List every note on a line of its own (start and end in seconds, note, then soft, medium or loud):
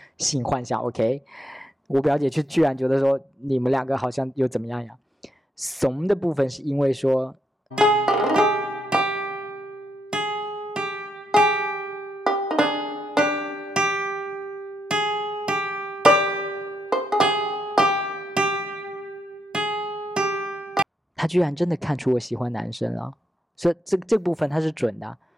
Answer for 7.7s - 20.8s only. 7.70 10.01 C3 soft
7.70 7.84 G4 medium
7.78 8.42 G#4 medium
7.78 8.06 G#4 medium
8.08 8.13 D3 soft
8.08 8.23 G4 medium
8.14 8.17 D#3 soft
8.14 8.30 G3 soft
8.20 8.26 G#3 soft
8.24 8.34 C4 soft
8.24 8.29 D4 soft
8.29 8.43 D#4 soft
8.34 8.38 G4 soft
8.34 8.92 G4 medium
8.34 8.90 G#4 medium
8.92 10.19 G4 medium
8.92 10.09 G4 medium
10.13 10.82 G#4 medium
10.76 11.36 G4 soft
11.34 12.65 G4 medium
11.34 12.23 G#4 medium
12.26 12.48 G4 medium
12.51 12.58 D#4 soft
12.59 13.13 D4 medium
12.59 13.24 G#4 medium
13.17 15.44 D4 medium
13.17 13.76 G4 medium
13.76 14.97 G4 medium
14.91 15.54 G#4 medium
15.48 16.05 G4 medium
16.05 17.27 G4 medium
16.05 16.88 D5 medium
16.92 17.12 C5 medium
17.12 17.20 G#4 soft
17.20 17.74 G4 medium
17.20 17.85 G#4 medium
17.78 20.12 G4 medium
17.78 18.36 G4 medium
18.37 19.61 G4 medium
19.55 20.22 G#4 medium
20.16 20.78 G4 medium
20.77 20.82 G4 medium